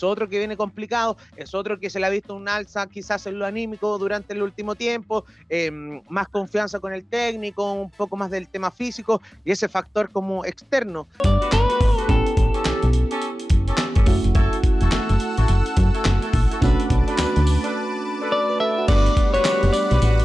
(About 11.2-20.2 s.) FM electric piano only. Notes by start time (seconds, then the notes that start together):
Already playing: A3 B3 D4 F#5
12.08 B3 C#4 E4 G4
14.06 A3 C#4 E4 F#4
16.61 A3 C#4 D4 F#4
18.50 B4
18.60 A4
18.78 F#4
18.88 A3 B3 D4 F#4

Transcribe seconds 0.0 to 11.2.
otro que viene complicado, es otro que se le ha visto un alza quizás en lo anímico durante el último tiempo, em, más confianza con el técnico, un poco más del tema físico y ese factor como externo.